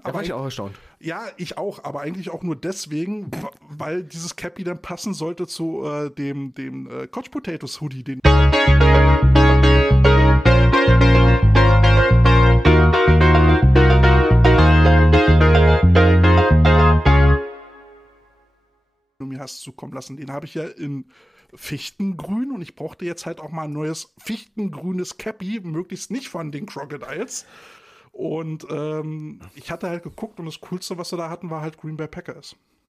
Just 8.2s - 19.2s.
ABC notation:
X:1
M:4/4
L:1/16
Q:1/4=109
K:Db
V:1 name="Clean electric guitar"
[EAd] z [EAd] [EAd] z [EAd] [EAd] z2 [EAd] [EAd] z2 [EAd] [EAd] z | [DFc] z [DFc] [DFc] z [DFc] [DFc] z [DFc] z2 [DFc] z4 | [GBf] z [GBf] [GBf] z [GBf] [GBf] z2 [GBf] [GBf] z2 [GBf] [Acf] z | [Acf] z [Acf] [Acf] z [Acf] [Acf] z [Acf] z2 [Acf] z [Acf] [Acf] z |
[Adf] z12 z3 |]
V:2 name="Analog polysynth"
[DEAd] z [DEAd] z [DEAB]2 z2 [DEAd] z [DEAd]2 z [DEAB]2 z | [DFBc] z [DFBc] z [DFBc]2 z2 [DFBc] z [DFBc]2 z [DFBc]2 z | [EFGB] z [EFGB] z [EFGc]2 z2 [EFGB] z [EFGB]2 z [EFGB] [EFAc]2- | [EFAc] z [EFAc] z [EFAB]2 z2 [EFAB] z [EFAc]2 z [EFAc]2 z |
[DFAd]2 z12 z2 |]
V:3 name="Fingered electric bass" clef=bass
D,,2 z D,,4 C,,4- C,, C,,4 | B,,,2 z B,,,4 A,,,4- A,,, B,,,4 | E,,2 z E,,4 C,,4- C,, B,,,2 E,,2- | E,,3 E,,4 F,,4- F,, E,,4 |
D,,2 z12 z2 |]